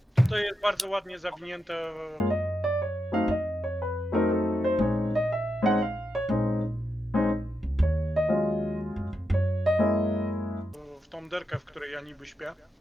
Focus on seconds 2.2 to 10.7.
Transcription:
2.20 3.24 F#2 medium
2.30 2.62 D#5 medium
2.64 2.78 D5 medium
2.82 3.13 C#5 medium
3.12 3.26 F#3 medium
3.12 3.27 A3 medium
3.12 3.27 C4 medium
3.12 3.27 D#4 medium
3.12 3.29 F5 medium
3.28 4.75 F2 medium
3.28 3.63 D#5 medium
3.64 3.79 C#5 medium
3.82 4.13 B4 medium
4.12 4.75 F#3 medium
4.12 4.76 A3 medium
4.12 4.76 C4 medium
4.12 4.76 D#4 medium
4.12 4.29 A#4 medium
4.32 4.63 A4 medium
4.64 4.79 C5 medium
4.79 6.25 A#1 medium
4.79 5.10 G#3 medium
4.79 5.10 C4 soft
4.79 5.10 C#4 soft
4.79 5.10 D#4 medium
4.79 5.14 C#5 medium
5.15 5.30 D#5 medium
5.32 5.64 E5 medium
5.62 5.77 G#3 medium
5.62 5.77 C4 medium
5.62 5.77 C#4 medium
5.62 5.78 D#4 medium
5.62 5.80 F#5 medium
5.82 6.14 F5 medium
6.15 6.24 C#5 medium
6.29 7.59 A#1 medium
6.29 6.60 G#3 medium
6.29 6.60 C4 soft
6.29 6.60 C#4 medium
6.29 6.61 D#4 medium
7.14 7.28 G#3 medium
7.14 7.28 C4 medium
7.14 7.28 C#4 medium
7.14 7.29 D#4 medium
7.63 7.78 C#2 medium
7.79 8.92 D#2 medium
7.79 8.14 C#5 medium
8.16 8.77 D#5 medium
8.28 9.06 F#3 medium
8.28 9.07 G#3 soft
8.28 9.07 C#4 soft
8.28 9.07 F4 medium
8.96 9.12 F#2 medium
9.13 9.28 F2 medium
9.30 10.73 F#2 medium
9.34 9.65 C#5 medium
9.66 10.27 D#5 medium
9.79 10.56 G#3 medium
9.79 10.57 A#3 medium
9.79 10.57 C#4 medium
9.79 10.57 E4 medium

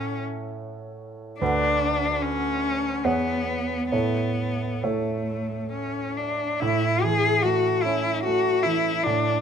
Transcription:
0.00 1.37 A2 soft
0.00 0.20 C#4 medium
0.00 1.37 A4 soft
0.00 1.37 C#5 soft
0.00 1.37 F#5 soft
1.40 3.01 D2 soft
1.40 2.24 D4 medium
1.40 3.02 A4 soft
1.40 3.01 B4 soft
1.40 3.02 F#5 soft
2.22 3.06 C#4 medium
3.04 3.90 E2 soft
3.04 3.91 B3 medium
3.04 3.90 G#4 soft
3.04 3.90 C#5 soft
3.04 3.90 F#5 soft
3.92 4.81 A2 soft
3.92 4.85 B3 soft
3.92 4.81 A4 soft
3.92 4.81 C#5 soft
3.92 4.81 E5 soft
4.84 6.58 A2 soft
4.84 5.72 A3 soft
4.84 6.58 A4 soft
4.84 6.58 C#5 soft
4.84 6.58 E5 soft
5.72 6.19 C#4 soft
6.17 6.62 D4 soft
6.60 9.00 A2 soft
6.60 7.04 E4 medium
7.03 7.68 E3 soft
7.03 7.44 G#4 medium
7.42 8.09 A3 soft
7.42 7.84 F#4 medium
7.83 8.49 C#4 soft
7.83 8.23 E4 medium
8.24 8.89 A3 soft
8.24 8.64 F#4 medium
8.63 9.05 E3 soft
8.63 9.05 E4 medium
9.03 9.41 A2 soft
9.03 9.41 D4 medium

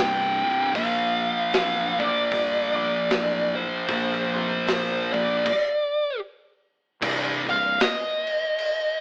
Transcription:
0.00 0.75 G1 loud
0.00 0.40 C2 medium
0.00 0.74 C2 medium
0.00 0.41 G2 medium
0.00 0.74 G2 medium
0.00 0.41 C3 loud
0.00 0.73 C3 medium
0.00 0.75 G5 loud
0.42 0.73 C2 medium
0.42 0.74 G2 medium
0.42 0.73 C3 medium
0.74 1.31 A#1 loud
0.74 3.53 A#2 loud
0.74 2.03 A#2 medium
0.74 3.54 F3 loud
0.74 2.01 F3 loud
0.74 3.55 A#3 loud
0.74 1.99 A#3 loud
0.74 2.04 F5 loud
0.74 kick loud
0.74 open hi-hat medium
1.53 2.10 D1 medium
1.53 snare loud
1.53 open hi-hat medium
1.99 3.87 A#2 medium
1.99 3.87 F3 medium
1.99 3.86 A#3 medium
1.99 2.74 D5 loud
1.99 kick loud
2.31 2.88 G1 medium
2.31 kick loud
2.31 open hi-hat medium
2.76 3.55 D5 medium
3.10 3.67 D1 medium
3.10 snare loud
3.10 open hi-hat soft
3.55 3.86 A#2 medium
3.55 3.87 F3 medium
3.55 3.86 A#3 medium
3.55 4.33 C5 medium
3.87 4.22 A#1 medium
3.87 5.42 A#2 medium
3.87 5.10 A#2 medium
3.87 5.43 F3 loud
3.87 5.11 F3 loud
3.87 5.44 A#3 loud
3.87 kick loud
3.87 open hi-hat medium
3.92 5.12 A#3 medium
4.13 snare soft
4.34 4.58 F1 medium
4.34 5.13 C5 loud
4.66 5.23 A#1 medium
4.66 snare loud
4.66 open hi-hat medium
5.13 5.45 A#2 medium
5.13 5.44 F3 medium
5.13 5.43 A#3 medium
5.13 6.19 D5 medium
5.13 kick medium
5.46 kick loud
5.46 crash loud
7.01 7.45 C1 loud
7.01 7.46 C2 loud
7.01 kick loud
7.01 crash loud
7.01 crash medium
7.47 7.78 C1 medium
7.47 7.73 C2 medium
7.47 7.80 F5 loud
7.47 crash medium
7.80 9.00 D#5 medium
7.80 snare loud
7.80 crash medium
8.27 crash medium
8.58 crash medium

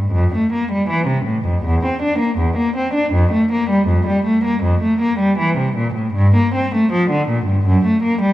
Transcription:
0.00 0.11 G2 soft
0.12 0.30 F2 medium
0.35 0.51 A3 medium
0.53 0.70 A#3 medium
0.72 0.89 G3 medium
0.89 1.07 E3 medium
1.07 1.25 C3 medium
1.25 1.44 A2 medium
1.46 1.63 F2 medium
1.65 1.82 E2 medium
1.85 2.01 C4 medium
2.02 2.19 D4 medium
2.19 2.37 A#3 medium
2.38 2.56 E2 medium
2.57 2.75 A#3 medium
2.77 2.94 C4 medium
2.94 3.12 D4 medium
3.13 3.31 F2 medium
3.32 3.50 A3 medium
3.52 3.69 A#3 medium
3.70 3.88 G3 medium
3.88 4.06 F2 medium
4.07 4.25 G3 medium
4.26 4.44 A3 medium
4.44 4.63 A#3 medium
4.63 4.81 F2 medium
4.83 5.00 A3 medium
5.01 5.19 A#3 medium
5.19 5.37 G3 medium
5.38 5.56 E3 medium
5.58 5.76 C3 medium
5.77 5.95 A#2 medium
5.94 6.14 A2 medium
6.14 6.34 G2 medium
6.36 6.54 A#3 medium
6.55 6.73 C4 medium
6.75 6.92 A3 medium
6.92 7.10 F3 medium
7.11 7.28 D3 medium
7.29 7.47 A#2 medium
7.46 7.65 G2 medium
7.66 7.84 F#2 medium
7.85 8.03 A3 medium
8.03 8.21 A#3 medium
8.22 8.33 G3 medium

